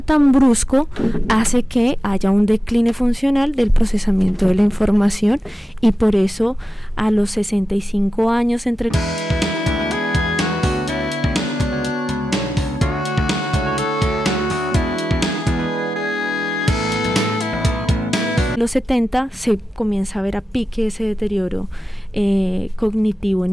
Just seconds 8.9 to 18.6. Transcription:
8.93 slap bass E2, tine electric piano E3 G#3 D4 E4 B4, analog synth pad E3 B3 D4 F#4 G#4, tenor saxophone E4, kick, closed hi-hat, crash
9.18 closed hi-hat
9.30 slap bass E2, kick
9.42 snare, closed hi-hat
9.66 slap bass D2, tine electric piano G#3 D4 E4 B4, kick, closed hi-hat
9.78 tine electric piano G#3 D4 E4 B4
9.91 tenor saxophone G#4, closed hi-hat
10.15 slap bass E2, kick, closed hi-hat
10.39 slap bass E2, tenor saxophone F#4, snare, closed hi-hat
10.63 slap bass D2, tine electric piano D3 B3 D4 F#4 C#5, analog synth pad D4 C#5, kick, open hi-hat
10.88 slap bass D2, tenor saxophone E4, closed hi-hat
11.12 closed hi-hat
11.24 slap bass D2, kick
11.36 tenor saxophone D4, snare, closed hi-hat
11.59 slap bass C#2, tine electric piano B3 D4 F#4 C#5, kick, closed hi-hat
11.71 tine electric piano B3 D4 F#4 C#5
11.85 closed hi-hat
12.09 slap bass C#2, closed hi-hat
12.32 slap bass B1, snare, closed hi-hat
12.57 slap bass C#2, kick, open hi-hat
12.81 slap bass D2, tine electric piano D3 A3 D4 F#4 C#5, analog synth pad A3 E4 F#4, tenor saxophone F#4, kick, closed hi-hat
13.05 closed hi-hat
13.18 slap bass D2, kick
13.29 snare, closed hi-hat
13.53 slap bass C#2, tine electric piano A3 D4 F#4 C#5, kick, closed hi-hat
13.66 tine electric piano A3 D4 F#4 C#5
13.78 tenor saxophone A4, closed hi-hat
14.02 slap bass D2, kick, closed hi-hat
14.26 slap bass D2, tenor saxophone F#4, snare, closed hi-hat
14.50 slap bass D2, open hi-hat
14.74 slap bass E2, tine electric piano E3 G#3 D4 E4 B4, analog synth pad E3 B3 D4 G#4, tenor saxophone E4, kick, closed hi-hat
14.98 closed hi-hat
15.11 slap bass E2, kick
15.22 tenor saxophone G#4, snare, closed hi-hat
15.46 slap bass E2, tine electric piano G#3 D4 E4 B4, kick, closed hi-hat
15.58 tine electric piano G#3 D4 E4 B4
15.96 tenor saxophone G#4
16.68 slap bass A1, tine electric piano A2 A3 B3 E4 A4, analog synth pad E3 A3 B3, tenor saxophone A4, kick, closed hi-hat, crash
16.74 tine electric piano B4
16.92 closed hi-hat
17.04 slap bass B1, closed hi-hat
17.16 slap bass A2, snare, closed hi-hat, tambourine
17.41 tenor saxophone E4, closed hi-hat
17.52 slap bass A1
17.65 slap bass B1, kick, closed hi-hat
17.88 slap bass A1, tine electric piano A3 B3 E4 B4, kick, closed hi-hat
18.13 slap bass A2, tenor saxophone E4, snare, closed hi-hat, tambourine
18.37 slap bass B1, tine electric piano B2 B3 D4 F#4 C#5, analog synth pad D3 C#5, tenor saxophone D4, kick, open hi-hat
18.49 slap bass A1

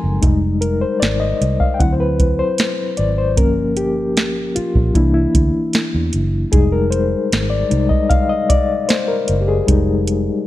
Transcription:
Already playing: reed electric piano F3 G#3 C4 D#4 A4 A#4 F5 G5 G#5 A#5 C6
0.04 fingered electric bass F#1
0.22 fingered electric bass F1, reed electric piano G3 G#3 D#4, kick, closed hi-hat
0.61 reed electric piano A#4, closed hi-hat
0.81 reed electric piano C5
1.00 fingered electric bass G#1, reed electric piano D5, snare, closed hi-hat
1.20 reed electric piano D#5
1.41 fingered electric bass C2, closed hi-hat
1.60 reed electric piano F5, kick
1.74 reed electric piano G5
1.79 fingered electric bass D2, reed electric piano F#3 C4 E4 F#5, kick, closed hi-hat
1.93 reed electric piano C5
2.00 reed electric piano B4
2.19 kick, closed hi-hat
2.39 reed electric piano C5
2.58 snare, closed hi-hat
2.97 fingered electric bass G#1, reed electric piano D5, closed hi-hat
3.18 reed electric piano C5
3.36 fingered electric bass G1, reed electric piano F3 A#3 C#4 A#4, kick, closed hi-hat
3.77 reed electric piano G4, closed hi-hat
4.17 snare, closed hi-hat
4.56 reed electric piano F4, muted fingered electric bass stroke, closed hi-hat
4.75 fingered electric bass A#1, kick
4.94 fingered electric bass C2, reed electric piano E3 A#3 D4 E4, kick, closed hi-hat
5.14 reed electric piano E4
5.35 fingered electric bass D2, kick, closed hi-hat
5.73 snare, closed hi-hat
5.95 fingered electric bass E2
6.13 fingered electric bass F#1, closed hi-hat
6.51 fingered electric bass F1, reed electric piano G3 G#3 D#4 G#4, kick, closed hi-hat
6.72 reed electric piano A#4
6.91 reed electric piano C5, closed hi-hat
7.32 fingered electric bass G#1, snare, closed hi-hat
7.50 reed electric piano D5
7.70 fingered electric bass C2, reed electric piano G3 G#3 D#4, closed hi-hat
7.89 reed electric piano D#5, kick
8.10 reed electric piano F5, kick, closed hi-hat
8.29 reed electric piano D#5
8.49 reed electric piano D5, kick, closed hi-hat
8.89 reed electric piano C5, snare, closed hi-hat
9.08 reed electric piano A#4
9.28 fingered electric bass F#1, closed hi-hat
9.41 reed electric piano G4
9.48 reed electric piano G#4
9.67 fingered electric bass F1, reed electric piano G3 G#3 D#4, kick, closed hi-hat
10.07 closed hi-hat

